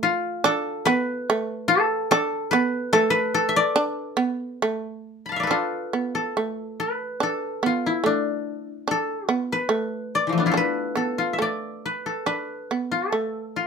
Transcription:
Already playing: A3 A4
0.03 F4
0.44 D4 A4
0.85 B3 B4
1.30 A3
1.68 A4
2.11 D4 A4
2.51 B3 B4
2.93 A3 A4
3.10 B4
3.34 A4
3.49 E5
3.56 D5
3.76 D4
4.17 B3
4.62 A3
5.26 A5 B5
5.32 F5
5.36 D5 E5
5.43 A4 B4
5.50 D4 F4
5.93 B3
6.15 A4
6.37 A3
6.80 B4
7.20 D4 A4
7.63 B3 F4
7.86 E4
8.04 A3 D4
8.88 D4 A4
9.29 B3 F4
9.52 B4
9.69 A3
10.15 D5
10.27 E3 F3
10.33 A3
10.38 B3 D4
10.46 E4 F4
10.51 D4 A4
10.57 B4
10.96 B3 A4
11.18 F4
11.33 E5
11.39 A3 D5
11.86 B4
12.06 A4
12.26 D4 B4
12.71 B3
12.92 A4
13.12 A3
13.56 F4

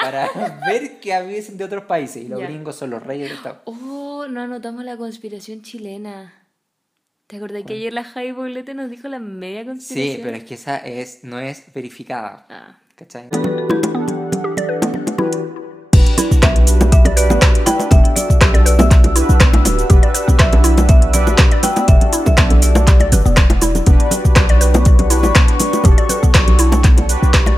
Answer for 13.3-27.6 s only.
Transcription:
Already playing: E3 D4 E4 F#4 G4 A4 B4 E5 B5
13.33 B3, closed hi-hat, high bongo
13.44 low bongo
13.69 E4 G4, high bongo, low bongo
13.83 closed hi-hat, high bongo
13.95 E3 B3 D4 G4 A4 F#5
14.08 closed hi-hat, low bongo
14.32 closed hi-hat, low bongo
14.44 G4
14.57 D5, closed hi-hat, low bongo
14.69 B4
14.82 B3, closed hi-hat, high bongo
14.94 low bongo
15.07 closed hi-hat, high bongo
15.18 E3 D4 E4 F#4 G4 B4, low bongo
15.33 closed hi-hat
15.92 E1 D4 F#4 G4 B4 D5 F#5 E6, kick, closed hi-hat, crash, low bongo, shaker
16.06 closed hi-hat
16.18 E4, open hi-hat, low bongo, shaker
16.31 kick, shaker
16.42 B1 B3 E5, kick, cross-stick, clap, closed hi-hat, low bongo, shaker
16.56 closed hi-hat
16.67 open hi-hat, shaker
16.81 closed hi-hat, high bongo, low bongo, shaker
16.92 G4 E5, kick, closed hi-hat, shaker
17.05 D5, closed hi-hat, low bongo
17.16 D4 F#4 G4 B4 D5, open hi-hat, shaker
17.30 A1 B3, high bongo, low bongo, shaker
17.42 kick, cross-stick, clap, closed hi-hat, shaker
17.55 closed hi-hat
17.66 E4 G5, open hi-hat, high bongo, low bongo, shaker
17.79 closed hi-hat, high bongo, shaker
17.91 E1 B3 D4 F#4 G4 A4 E5, kick, closed hi-hat, low bongo, shaker
18.05 closed hi-hat
18.16 D5, open hi-hat, low bongo, shaker
18.30 kick, shaker
18.41 B1 G4, kick, cross-stick, clap, closed hi-hat, shaker
18.54 D5, closed hi-hat, low bongo
18.66 B4 D5, open hi-hat, shaker
18.79 B3 E5, closed hi-hat, high bongo, low bongo, shaker
18.91 kick, clap, closed hi-hat, shaker
19.04 closed hi-hat, high bongo, low bongo
19.16 D4 E4 F#4 G4 B4, open hi-hat, shaker
19.29 B1, shaker
19.40 B3 D4, kick, cross-stick, clap, closed hi-hat, low bongo, shaker
19.53 closed hi-hat, high bongo
19.65 D1, open hi-hat, high bongo, low bongo, shaker
19.79 closed hi-hat, shaker
19.90 E1 D4 F#4 G4 B4, kick, closed hi-hat, low bongo, shaker
20.03 D5, closed hi-hat
20.14 B4, open hi-hat, shaker
20.28 B3, kick, low bongo, shaker
20.39 B1 E5, kick, cross-stick, clap, closed hi-hat, shaker
20.53 closed hi-hat, low bongo
20.64 E4, open hi-hat, shaker
20.77 closed hi-hat, high bongo, low bongo, shaker
20.89 B3 E5, kick, closed hi-hat, shaker
21.02 closed hi-hat
21.13 D4 F#4 G4 B4 D5, open hi-hat, low bongo, shaker
21.27 A1, high bongo, shaker
21.38 G4, kick, cross-stick, clap, closed hi-hat, low bongo, shaker
21.51 D5, closed hi-hat
21.63 B4 G5, open hi-hat, high bongo, low bongo, shaker
21.76 B3, closed hi-hat, high bongo, shaker
21.88 E1 D4 F#4 G4 A4 E5, kick, closed hi-hat, shaker
22.01 closed hi-hat, low bongo
22.13 E4, open hi-hat, shaker
22.26 E5, kick, low bongo, shaker
22.37 B1 B3, kick, cross-stick, clap, closed hi-hat, shaker
22.50 closed hi-hat, low bongo
22.62 D5, open hi-hat, shaker
22.75 closed hi-hat, high bongo, shaker
22.87 G4, kick, clap, closed hi-hat, low bongo, shaker
23.00 D5, closed hi-hat, high bongo
23.12 G1 B4, open hi-hat, low bongo, shaker
23.25 E1 B3, shaker
23.37 kick, cross-stick, clap, closed hi-hat, low bongo, shaker
23.50 closed hi-hat, high bongo
23.61 E4, open hi-hat, high bongo, shaker
23.75 closed hi-hat, low bongo, shaker
23.86 E1 B3 D4 F#4 G4 B4 C#6, kick, closed hi-hat, low bongo, shaker
24.00 closed hi-hat
24.11 open hi-hat, low bongo, shaker
24.25 kick, shaker
24.36 B1 G4, kick, cross-stick, clap, closed hi-hat, low bongo, shaker
24.49 D5, closed hi-hat
24.61 B4, open hi-hat, shaker
24.74 B3, closed hi-hat, high bongo, low bongo, shaker
24.85 kick, closed hi-hat, shaker
24.99 closed hi-hat, low bongo
25.10 D4 E4 F#4 G4 B4, open hi-hat, shaker
25.23 A1, high bongo, low bongo, shaker
25.35 B3, kick, cross-stick, clap, closed hi-hat, shaker
25.48 closed hi-hat
25.60 open hi-hat, high bongo, low bongo, shaker
25.73 closed hi-hat, high bongo, shaker
25.84 E1 D4 F#4 G4 A4, kick, closed hi-hat, low bongo, shaker
25.98 D5, closed hi-hat
26.09 B4, open hi-hat, low bongo, shaker
26.23 B3, kick, shaker
26.34 B1, kick, cross-stick, clap, closed hi-hat, shaker
26.48 closed hi-hat, low bongo
26.59 E4, open hi-hat, shaker
26.72 closed hi-hat, high bongo, low bongo, shaker
26.84 B3, kick, clap, closed hi-hat, shaker
26.97 closed hi-hat, high bongo, low bongo
27.09 D4 F#4 G4 B4, open hi-hat, shaker
27.23 B1, shaker
27.33 D4 G4 B4, kick, cross-stick, clap, closed hi-hat, low bongo, shaker
27.46 D5, closed hi-hat, high bongo

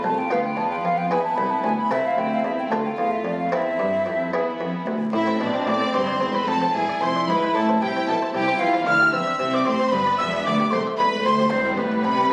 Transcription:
Already playing: A3 F4 A4 C5
0.04 C2 A5
0.18 G5
0.30 D2 B3 F4 B4 F5
0.44 G5
0.57 E2 A5
0.71 G5
0.84 F2 F5
0.98 G5
1.10 E2 B3 E4 B4 G#5
1.23 A5
1.36 C2 B5
1.50 A5
1.62 D2 G#5
1.78 B5
1.89 C2 C4 E4 A4 E5
2.06 F5
2.16 D2 G5
2.33 F5
2.43 E2 E5
2.59 G5
2.70 D2 A3 F4 A4 A5
2.86 G5
2.97 E2 F5
3.11 E5
3.24 F2 D5
3.38 F5
3.51 E2 C4 E4 A4 E5
3.78 G2
4.06 F2
4.33 E2 B3 E4 G#4
4.60 F2
4.87 D2
5.13 A1 A2 C4 E4 E5
5.27 C5
5.40 B1 B2 D4 E4 D5
5.54 C4
5.67 A1 A2 E4 D5 D6
5.80 A4
5.94 G1 G2 C4 C5 C6
6.07 D4
6.20 E1 E2 C4
6.33 B4 C5 B5
6.47 F1 F2 A4 A5
6.62 C4
6.74 E1 E2 E4 G#4 G#5
6.89 D5
7.00 F1 F2 E4 C5 C6
7.16 D4
7.27 G#1 G#2 E4 B4 B5
7.44 B4
7.54 A1 A2 A4 A5
7.69 C5
7.80 C2 C3 E4 G4 G5
7.97 C4
8.06 B1 B2 E4 A4 A5
8.22 C5
8.33 C2 C3 E4 G4 G5
8.48 C5
8.59 E2 E3 E4 F4 F5
8.74 C4
8.86 D2 D3 E4 F5 F6
9.01 G4
9.12 E2 E3 C4 E5 E6
9.27 D4
9.39 C2 C3 C4
9.52 C5 D5 D6
9.65 A1 A2 G4 C5 C6
9.80 C4
9.91 G1 G2 B3 B4 B5
10.07 D5
10.18 E1 E2 F4 E5 E6
10.33 D4
10.44 D2 F4 D5 D6
10.60 G4
10.71 C2 A3 C5 C6
10.87 E5
10.97 E1 E2 E4 B4 B5
11.24 D2 E4 C5 C6
11.40 G4
11.50 E1 E2 G3 C4 C5
11.65 E5
11.77 A1 A2 B3 G4 B4
11.92 E4
12.04 C2 C3 G4 B4 B5
12.18 B4

